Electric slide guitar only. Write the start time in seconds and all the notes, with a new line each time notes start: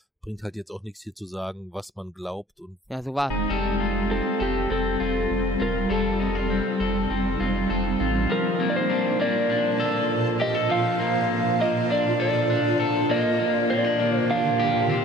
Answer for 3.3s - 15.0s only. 4.11 A4
4.42 G4
4.72 A4
5.62 A#4
5.92 A4
8.32 A#4
8.70 D5
8.76 C5
9.22 D5
10.41 D#5
10.71 F5
11.61 D#5
11.92 D5
12.22 D5
13.11 D#5
13.55 D5
13.70 D5
14.17 C5
14.30 F5